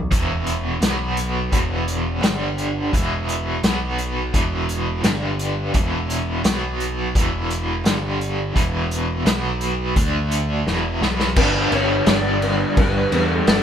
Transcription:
0.11 E1 E2 B2 E3, kick, closed hi-hat
0.47 closed hi-hat
0.81 B1 B2 F#3 B3, snare, closed hi-hat
1.17 closed hi-hat
1.52 E1 E2 B2 E3, kick, closed hi-hat
1.88 closed hi-hat
2.22 G1 G2 D3 G3, snare, closed hi-hat
2.58 closed hi-hat
2.92 E1 E2 B2 E3, kick, closed hi-hat
3.29 closed hi-hat
3.63 B1 B2 F#3 B3, snare, closed hi-hat
3.98 closed hi-hat
4.33 E1 E2 B2 E3, kick, closed hi-hat
4.69 closed hi-hat
5.04 G1 G2 D3 G3, snare, closed hi-hat
5.39 closed hi-hat
5.74 E1 E2 B2 E3, kick, closed hi-hat
6.10 closed hi-hat
6.44 B1 B2 F#3 B3, snare, closed hi-hat
6.80 closed hi-hat
7.15 E1 E2 B2 E3, kick, closed hi-hat
7.50 closed hi-hat
7.85 G1 G2 D3 G3, snare, closed hi-hat
8.21 closed hi-hat
8.55 E1 E2 B2 E3, kick, closed hi-hat
8.91 closed hi-hat
9.25 B1 B2 F#3 B3, snare, closed hi-hat
9.61 closed hi-hat
9.96 D2 D3 A3 D4, kick, closed hi-hat
10.31 closed hi-hat
10.66 E1 E2 B2 E3, snare
11.01 B1 B2 F#3 B3, snare
11.20 snare
11.36 G1 G2 D3 G3 B3 D4 G4 B4, kick, crash
11.72 G1 D4 G4 B4 C#5, crash
12.06 G1 D4 G4 B4 D5, snare, crash
12.42 D4 G4 B4, crash
12.77 G1 D4 G4 B4, kick, crash
13.11 E2 G2 D3 G3 B3 D4 G4 B4, crash
13.32 A4
13.47 G1 G2 D3 G3 B3 D4 G4 A4 B4, snare, crash

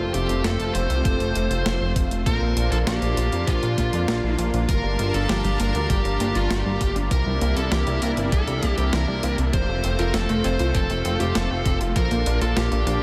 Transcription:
Already playing: F3 A3 C4 F4 A4
0.00 F1
0.14 F1 G4, closed hi-hat
0.29 F1, closed hi-hat
0.44 F1 A4, snare, closed hi-hat
0.60 F1, closed hi-hat
0.74 F1 C5, closed hi-hat
0.90 C2, closed hi-hat
1.05 F1, kick, closed hi-hat
1.20 F1, closed hi-hat
1.35 F1 F3 A3 C4 F4 A4, closed hi-hat
1.51 F1, closed hi-hat
1.66 F1, snare, closed hi-hat
1.81 F1
1.96 kick, closed hi-hat
2.11 F1, closed hi-hat
2.26 A#1 A#2 F3 A#3 D4 F4 A#4 C5, kick, closed hi-hat
2.41 A#1
2.57 A#1, closed hi-hat
2.72 A#1 A4, closed hi-hat
2.87 A#1 G4, snare, closed hi-hat
3.02 A#1, closed hi-hat
3.17 A#1, closed hi-hat
3.32 F2, closed hi-hat
3.47 A#1 F4, kick, closed hi-hat
3.63 A#2, closed hi-hat
3.78 A#1, kick, snare, closed hi-hat
3.93 F2, closed hi-hat
4.08 A#1, snare, closed hi-hat
4.23 A#1
4.38 A#1 G2 F3 A#3 D4 F4 A#4, closed hi-hat
4.54 A#1, closed hi-hat
4.69 G1 F3 G3 D4 A#4 A5, kick, closed hi-hat
4.84 G1 G3
4.99 G1 A#3, closed hi-hat
5.14 G1 D4 A4, closed hi-hat
5.29 G1 F3 G4, snare, closed hi-hat
5.44 G1 G3, closed hi-hat
5.60 G1 A#3 A#4, closed hi-hat
5.75 D2 D4, closed hi-hat
5.90 G1 F3 G4, kick, closed hi-hat
6.05 G1 G3, closed hi-hat
6.20 G1 A#3, closed hi-hat
6.35 G1 D4 F4, closed hi-hat
6.51 G1 F3 G4, snare, closed hi-hat
6.66 G1 G3
6.81 G1 A#3, kick, closed hi-hat
6.96 G1 D4, closed hi-hat
7.11 C2 C3 E3 A#3 D4 E4 A#4, kick, closed hi-hat
7.26 C2 G3
7.41 C2 A#3, closed hi-hat
7.56 C2 C4 A4, closed hi-hat
7.72 C2 E3 G4, snare, closed hi-hat
7.87 C2 G3, closed hi-hat
8.02 C2 A#3 A#4, closed hi-hat
8.17 G1 C4, closed hi-hat
8.32 C2 E3 A4, kick, closed hi-hat
8.47 C2 G3, closed hi-hat
8.63 C2 A#3, kick, snare, closed hi-hat
8.78 C2 C4 G4, closed hi-hat
8.93 C2 E3 A#4, snare, closed hi-hat
9.08 C2 G3
9.23 C2 A#3, closed hi-hat
9.38 C2 C4, closed hi-hat
9.53 F1 F3 A3 C4 F4 C5, kick, closed hi-hat
9.69 F1 A3
9.84 F1 C4, closed hi-hat
9.99 F1 F4 A#4, closed hi-hat
10.14 F1 F3 A4, snare, closed hi-hat
10.29 F1 A3, closed hi-hat
10.44 F1 C4 C5, closed hi-hat
10.59 C2 F4, closed hi-hat
10.75 F1 F3 A4, kick, closed hi-hat
10.90 F1 A3, closed hi-hat
11.05 F1 C4, closed hi-hat
11.20 F1 F4 G4, closed hi-hat
11.35 F1 F3 A4, snare, closed hi-hat
11.51 F1 A3
11.66 F1 C4, kick, closed hi-hat
11.81 F1 F4, closed hi-hat
11.96 A#1 F3 A#3 D4 A#4, kick, closed hi-hat
12.11 A#1 A#3, closed hi-hat
12.26 A#1 D4, closed hi-hat
12.41 A#1 F4 A4, closed hi-hat
12.56 A#1 F3 G4, snare, closed hi-hat
12.72 A#1 A#3, closed hi-hat
12.87 A#1 D4, closed hi-hat

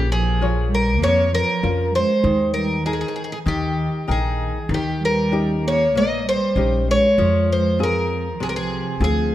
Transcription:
Already playing: A#1 A#3 G4
0.11 F3 G#4
0.41 F4 A#4 C#5
0.70 G3
0.75 A#4
1.01 F2 F3 A#3 C#5
1.32 F3 A#4
1.63 F2 C#4 F4 A#4
1.95 G#3 C5
2.24 D#2 D#3
2.54 G3 A#4
2.84 D#3 D#4 G#4 A#4
2.93 G#4
3.01 G#4
3.08 G#4
3.16 G#4
3.24 G#4
3.32 G#4
3.46 D#2 D#3 G4
4.07 A#1 D#3 D#4 G#4 A#4 G5
4.69 D#2 D#3
4.74 G4
5.02 G3 A#4
5.31 C#4 D#4 G4
5.66 A#3 C#5
5.95 A#1 A#3 D#5
6.26 G3 C5
6.56 A#1 C#4 D#4 G4
6.88 G#3 C#5
7.18 F2 F3
7.53 G#3 C5
7.79 C4 F4 G#4
7.83 F3 A#4
8.39 C2 C3 G#4
8.44 F3
8.49 G3 A#4
8.55 F3 G#4
9.00 D2 F3 C4 F4 G#4

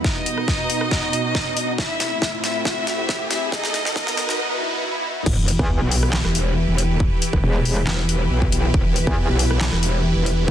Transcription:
Already playing: B3, riser
0.04 B2 D#4 F#4 D#5, kick, snare
0.26 closed hi-hat
0.38 cross-stick
0.48 kick, snare
0.70 closed hi-hat
0.81 cross-stick
0.91 kick, snare
1.13 closed hi-hat
1.35 kick, snare
1.57 closed hi-hat
1.78 A2 A3 C4 E4 E5, kick, snare
2.00 snare, closed hi-hat
2.22 kick, snare
2.44 E4 E5, snare, closed hi-hat
2.65 E4 E5, kick, snare
2.87 snare, closed hi-hat
3.09 kick, snare
3.31 E4 E5, snare, closed hi-hat
3.52 B2 B3 D#4 F#4 D#5, kick, snare
3.64 snare
3.74 snare, closed hi-hat
3.85 snare
3.96 D#4 D#5, kick, snare
4.07 snare
4.17 snare, closed hi-hat
4.29 snare
4.39 swell
5.26 E1 E3 E4 G4 B4, kick, crash, sub drop
5.48 closed hi-hat
5.59 E2, kick, cross-stick
5.81 B1
5.91 open hi-hat
6.03 cross-stick
6.13 snare, clap
6.25 E1, cross-stick
6.35 closed hi-hat
6.68 E1
6.78 closed hi-hat
7.00 kick
7.22 closed hi-hat
7.33 E1, kick, cross-stick
7.44 E1
7.65 open hi-hat
7.77 cross-stick
7.87 E1, snare, clap
8.09 closed hi-hat
8.31 B1
8.42 kick
8.52 B1, closed hi-hat
8.74 E1, kick
8.96 closed hi-hat
9.07 E2, kick, cross-stick
9.29 B1
9.39 open hi-hat
9.51 cross-stick
9.61 snare, clap
9.72 E1, cross-stick
9.83 closed hi-hat
10.16 E1
10.26 closed hi-hat

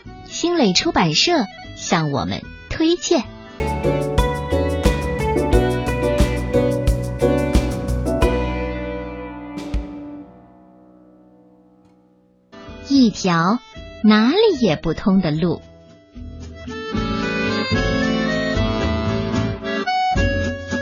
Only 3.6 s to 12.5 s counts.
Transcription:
Already playing: D2 D3 A3 C#4 D4 F#4 A4 C#5 F#5
3.67 shaker
3.84 D3 C#4 D4 F#4 A4 C#5, closed hi-hat, floor tom
4.02 shaker
4.18 D2 B4, kick, closed hi-hat, shaker
4.35 shaker
4.51 E2 C#4 D4 F#4 A4 C#5, closed hi-hat, shaker
4.69 shaker
4.84 D2 B4, kick, snare, clap, closed hi-hat, shaker
5.02 floor tom, shaker
5.19 D2 A4, closed hi-hat, floor tom, shaker
5.35 C#4 D4 F#4 A4 D5, shaker
5.52 B1 B2 B3 D4 E4 F#4 B4 D5, kick, closed hi-hat, shaker
5.70 shaker
5.86 B1 B4, closed hi-hat, floor tom, shaker
6.02 B3 D4 F#4 B4 D5, shaker
6.19 B1, kick, snare, clap, closed hi-hat, shaker
6.37 shaker
6.53 B2 B3 D4 F#4 B4 C#5, closed hi-hat, floor tom
6.71 shaker
6.87 B1, kick, closed hi-hat, shaker
7.03 shaker
7.20 C#2 B3 C#4 D4 F#4 B4 C#5, closed hi-hat, shaker
7.28 D4
7.38 closed hi-hat, shaker
7.54 B1, kick, snare, clap, closed hi-hat, shaker
7.71 closed hi-hat, floor tom, shaker
7.88 B1, closed hi-hat, floor tom, shaker
8.06 B3 D4 F#4 B4 E5, shaker
8.20 B1 B3 D4 F#4 B4, kick, crash, shaker
9.57 snare
9.74 kick

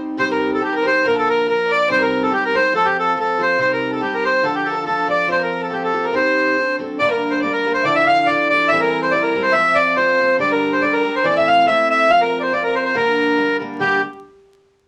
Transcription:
Already playing: G3 C4 D#4 G4
0.17 C3 G3 C4 D#4 G4 C5
0.31 A#4
0.53 A4
0.59 G3 C4 D#4 G4
0.65 G4
0.72 A#4
0.82 G3 C4 D#4 G4 C5
0.87 C5
1.03 A#2 D3 F3 A#3 D4 A#4
1.07 A#4
1.14 A4
1.19 A4
1.26 A#4
1.45 F3 A#3 D4 A#4
1.50 A#4
1.67 D5
1.71 D5
1.88 C3 G3 C4 D#4 G4 C5
1.99 A#4
2.23 A4
2.30 G3 C4 D#4 G4
2.40 A#4 C5
2.45 A#4
2.53 G3 C4 D#4 G4 C5
2.73 F3 C4 F4 A4
2.85 G4
2.96 A4
3.15 F3 C4 F4 A4
3.20 A4
3.38 F3 C4 F4 A4 C5
3.43 C5
3.58 C3 G3 C4 D#4 G4 C5
3.69 A#4
3.90 A4
4.01 G3 C4 D#4 G4
4.14 A#4
4.24 C5
4.43 D3 F3 D4 F4 A4
4.52 G4 A4
4.65 A4
4.71 A#4
4.76 A4
4.84 F3 D4 F4 A4
5.07 F3 D4 F4 A4 D5
5.27 F3 C4 F4 A4 C5
5.32 C5
5.39 A#4
5.60 A4
5.70 F3 C4 F4 G4 A4
5.84 A4
5.93 F3 C4 F4 A4
6.04 A#4
6.12 C3 G3 C4 D#4 G4 C5
6.56 F#3 C4 D4 A4
6.78 F#3 C4 D4 A4
6.99 G2 D3 G3 A#3 D4 A#4 D5
7.10 A#4
7.30 C5
7.40 G3 A#3 D5
7.44 D4 A#4
7.52 A#4
7.65 G3 A#3 D4 A#4
7.73 C5
7.81 D3 F3 D4 D5 E5
7.86 E4 A4
7.95 E5
8.07 F5
8.26 F3 D4 E4 A4 D5
8.50 F3 D4 E4 A4 D5
8.68 E3 G3 C4 E5
8.72 E4 A4
8.81 A#4
9.02 C5
9.11 G3 C4 E4 A4 D5
9.23 A#4
9.35 G3 C4 E4 A4
9.43 C5
9.53 F3 C4 F4 A4 E5
9.75 D5
9.97 F3 C4 F4 A4 C5
10.19 F3 C4 F4 A4
10.38 G2 D3 G3 D4 G4 A4 D5
10.51 A#4
10.73 C5
10.81 G3 D4 G4 A4 D5
10.93 A#4
11.03 G3 D4 G4 A4
11.16 C5
11.23 A2 E3 A3 C4 E4 A4 D5
11.36 E5
11.47 F5
11.66 A3 C4 E4 A4 E5
11.89 E5
12.09 F3 C4 F4 F5
12.21 A#4
12.40 C5 D5
12.52 F3 C4 F4 D5
12.63 A#4
12.75 C5
12.85 C5
12.94 G2 D3 G3 A#3 D4 A#4
13.36 G3 A#3 D4 A#4
13.59 G3 A#3 D4 A#4
13.79 G2 D3 G3 A#3 D4 G4

